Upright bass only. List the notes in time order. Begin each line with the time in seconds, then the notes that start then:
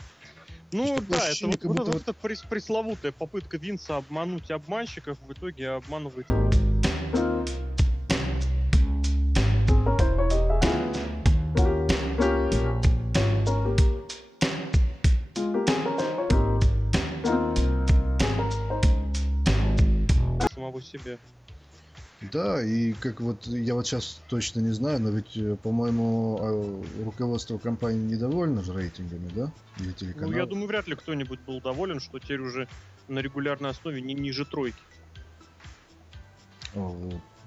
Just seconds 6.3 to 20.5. Already playing: G#1
6.84 D#2
7.47 C2
8.10 C2
8.73 C#2
9.36 G#1
9.99 E1
10.62 D2
11.26 D#2
11.89 C#2
12.52 A#1
13.15 G#1
16.31 G#1
16.93 D#2
17.57 C2
18.20 G#1
18.83 C#2
19.47 G#1
20.09 E1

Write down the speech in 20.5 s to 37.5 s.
самого себя. Да, и как вот я вот сейчас точно не знаю, но ведь, э, по-моему, а, руководство компании недовольно же рейтингами, да? Или телеканал? Ну, я думаю, вряд ли кто-нибудь был доволен, что теперь уже на регулярной основе не ниже тройки. О,